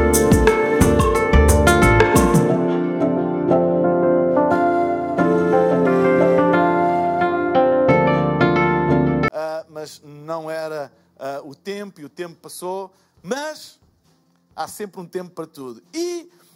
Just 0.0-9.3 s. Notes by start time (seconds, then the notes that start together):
Already playing: D2 A#3 C4 D4 F4 G4 A4 C5 D5
0.14 shaker
0.31 D2 A#3 C4 D4 F4, kick, shaker
0.47 A4, cross-stick, shaker
0.66 darbuka ka
0.79 D2 A#3 C4 D4 F4, darbuka tek, darbuka dum, shaker
0.99 kick, low woodblock, shaker
1.15 A4, shaker
1.33 D2 D5, darbuka tek
1.49 darbuka tek, darbuka dum, shaker
1.67 F4, shaker
1.82 A1 A4, shaker
2.00 cross-stick
2.14 A#3 C4 D4 F4 A4, kick, high tom, darbuka ka, darbuka tek, low woodblock, shaker
2.34 mid tom, shaker
2.48 F3 C4 D4 F4 A4 E5
3.00 F3 C4 D4 A4 E5
3.16 F4
3.48 F3 C4 D4 A4 E5
3.84 F4
4.03 C5
4.36 D4
4.51 F4 F5
5.18 F3 C4 D4 E4 F4 A4
5.52 C4
5.70 F3 C4 D4 C5 E5
5.85 F4 G4
6.04 C5
6.18 F3 C4 D4 E5
6.22 C5
6.38 D4
6.53 F4 F5
7.21 F4
7.55 C4
7.88 D2 D3 F3 A#3 C4 D4 A4
8.07 D5
8.15 D4
8.40 D2 F3 A#3 C4 D4 F4 A4
8.51 C5
8.56 A4
8.87 D2 F3 A#3 C4 D4 G4
8.91 A4
9.23 A4